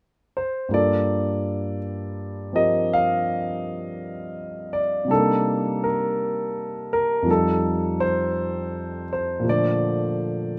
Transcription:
grand piano
0.37 C5
0.69 G2 G3 A#3
0.73 F4 A4 D5
2.53 F3 C4 G4 A#4 D#5
2.93 F5
4.73 D5
5.05 C3 G3
5.10 D4 D#4 A4
5.16 A#3
5.84 A#4
6.93 A#4
7.22 F2 F3
7.27 G3 D#4 A4
8.00 C5
9.13 C5
9.40 A#2 F3
9.45 D3 A3
9.49 C5 D5

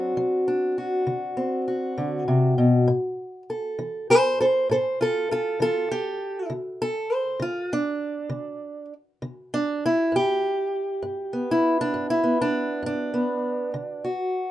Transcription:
steel-string acoustic guitar
Already playing: F#3 C4 D4 F#4
0.17 F#3
0.48 D4
0.78 F#4
1.07 D3
1.37 C4
1.68 F#4
1.98 D3
2.28 C3
2.58 B2
2.88 A2
3.50 A4
3.79 E3
4.10 A4 C5
4.40 A4 C5
4.69 A2 A4 C5
5.01 F4 A4
5.31 F4 A4
5.60 E3 F4 A4
5.91 G4
6.50 D3
6.82 A4
7.13 C5
7.40 D3 F4
7.73 D4
8.29 D3
9.22 D3
9.54 D4
9.86 E4
10.12 G2 G4
11.02 G2
11.33 B3
11.51 E4
11.81 D4
11.94 G2
12.10 E4
12.24 B3
12.41 D4
12.83 G2 D4
13.14 B3
13.74 D3
14.04 F#4

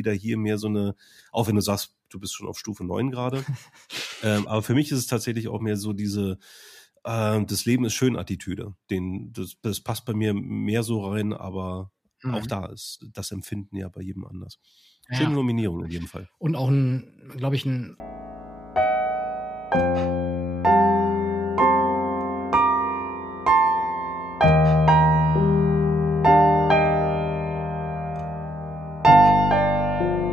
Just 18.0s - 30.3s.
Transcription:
grand piano
Already playing: A1 D#4 G#4 C#5 E5
18.76 D#5 F#5
19.72 F2 C5 G5
20.65 G3 F5 A5
21.58 C4 G4 A5 C6
22.53 A#5 D6
23.46 A5 C6
24.41 D#2 D#5 G5
24.88 G5 A#5
25.35 G3
26.25 D4 G4 F5 A5
26.70 D#5 G5
29.05 G1 F5 A5
29.51 D5 G5
30.00 F3

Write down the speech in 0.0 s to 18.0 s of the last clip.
wieder hier mehr so eine, auch wenn du sagst, du bist schon auf Stufe 9 gerade. ähm, aber für mich ist es tatsächlich auch mehr so diese, äh, das Leben ist schön Attitüde. Den, das, das passt bei mir mehr so rein, aber mhm. auch da ist das Empfinden ja bei jedem anders. Schöne ja. Nominierung in jedem Fall. Und auch ein, glaube ich, ein